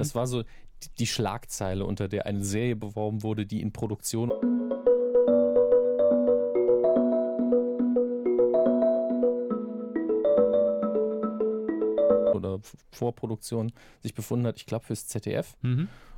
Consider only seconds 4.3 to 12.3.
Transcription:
4.31 C#5
4.42 B3
4.71 C#5
4.86 B4
5.15 B4
5.27 B3 D5
5.56 B4
5.72 B4
5.99 D5
6.11 B3
6.28 B4
6.55 F#4
6.68 B4
6.84 E5
6.96 B3 C#5
7.12 E5
7.39 B3
7.52 B4
7.79 B3
7.96 B4
8.26 F#4
8.39 B4
8.54 E5
8.66 B3 C#5
8.82 E5
9.10 B3
9.23 B4
9.50 A3
9.96 E4
10.09 A4
10.24 D5
10.37 A3 B4
10.53 D5
10.83 A3
10.95 A4
11.23 A3
11.40 A4
11.69 E4
11.82 A4
11.98 D5
12.10 A3 B4
12.27 D5

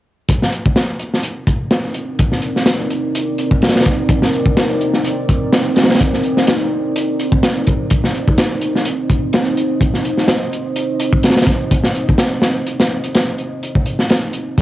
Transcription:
0.28 C4 D#4 A#4 D5, kick, closed hi-hat
0.42 snare
0.52 closed hi-hat
0.65 kick
0.76 snare, closed hi-hat
0.99 closed hi-hat
1.14 snare
1.23 closed hi-hat
1.47 kick, closed hi-hat
1.71 snare, closed hi-hat
1.94 closed hi-hat
2.19 kick, closed hi-hat
2.32 snare
2.42 closed hi-hat
2.56 snare
2.66 snare, closed hi-hat
2.91 closed hi-hat
3.15 closed hi-hat
3.38 closed hi-hat
3.51 kick
3.62 snare, closed hi-hat
3.69 snare, closed hi-hat
3.75 snare, closed hi-hat
3.80 snare, closed hi-hat
3.85 kick, closed hi-hat
4.09 kick, closed hi-hat
4.22 snare
4.34 closed hi-hat
4.46 kick
4.57 snare, closed hi-hat
4.81 closed hi-hat
4.94 snare
5.05 closed hi-hat
5.29 kick, closed hi-hat
5.53 snare, closed hi-hat
5.76 snare, closed hi-hat
5.83 snare, closed hi-hat
5.90 snare, closed hi-hat
5.95 snare, closed hi-hat
6.00 kick, closed hi-hat
6.13 snare
6.24 closed hi-hat
6.37 snare
6.47 snare, closed hi-hat
6.96 closed hi-hat
7.20 closed hi-hat
7.32 kick
7.43 snare, closed hi-hat
7.67 kick, closed hi-hat
7.90 C5 D#5, kick, closed hi-hat
8.04 snare
8.15 closed hi-hat
8.28 kick
8.38 snare, closed hi-hat
8.61 closed hi-hat
8.75 snare
8.85 closed hi-hat
9.10 kick, closed hi-hat
9.33 snare, closed hi-hat
9.57 closed hi-hat
9.81 kick, closed hi-hat
9.94 snare
10.05 closed hi-hat
10.18 snare
10.28 snare, closed hi-hat
10.53 closed hi-hat
10.76 closed hi-hat
11.00 closed hi-hat
11.13 kick
11.23 snare, closed hi-hat
11.30 snare, closed hi-hat
11.36 snare, closed hi-hat
11.42 snare, closed hi-hat
11.47 kick, closed hi-hat
11.71 kick, closed hi-hat
11.84 snare
11.95 closed hi-hat
12.09 kick
12.18 snare, closed hi-hat
12.42 snare, closed hi-hat
12.66 closed hi-hat
12.79 snare, closed hi-hat
13.03 closed hi-hat
13.14 snare, closed hi-hat
13.38 closed hi-hat
13.63 closed hi-hat
13.75 kick
13.86 closed hi-hat
13.99 snare
14.09 snare, closed hi-hat
14.33 closed hi-hat
14.58 kick, closed hi-hat

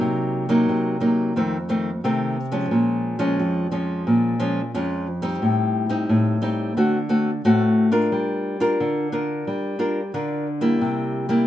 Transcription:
Already playing: F#3 A#3 D#4
0.01 C3
0.49 F#3 A#3 D#4
0.69 C3
1.00 F#3 A#3 D#4
1.36 F2 D#3 A3 C4
1.69 D#3 A3 C4
2.04 C3 D#3 A3 C4
2.52 F3 G#3 C#4
2.71 A#2
3.19 F3 G#3 C#4
3.39 F2
3.72 F3 G#3 C#4
4.07 A#2
4.40 F3 G#3 C#4
4.74 F2 F3 G#3 C#4
5.22 G3 C4 D#4
5.42 A2
5.89 G3 C4 D#4
6.09 A2
6.42 G3 C4 D#4
6.77 D3 A3 C4 F#4
7.09 A3 C4 F#4
7.45 A2 A3 C4 F#4
7.92 D4 F4 A#4
8.12 G3
8.60 D4 F4 A#4
8.80 D3
9.12 D4 F4 A#4
9.47 G3
9.79 D4 F4 A#4
10.14 D3 D4 F4 A#4
10.61 G3 A#3 E4
10.81 C3
11.29 G3 A#3 E4

